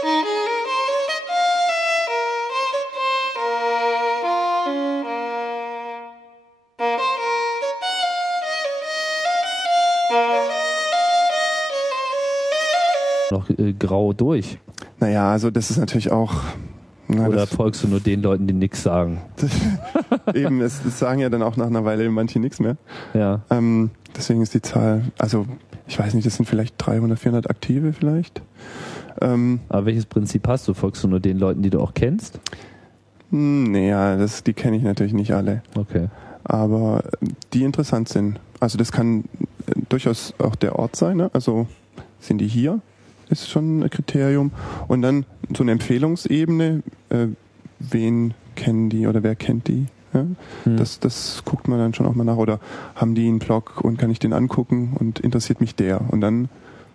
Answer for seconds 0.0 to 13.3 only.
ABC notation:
X:1
M:4/4
L:1/16
Q:1/4=73
K:Bbm
V:1 name="Violin"
E A B c d e f2 =e2 B2 c d c2 | [B,B]4 F2 D2 B,4 z4 | B, c B2 d g f2 e d e2 f g f2 | B, d e2 f2 e2 d c d2 e f d2 |]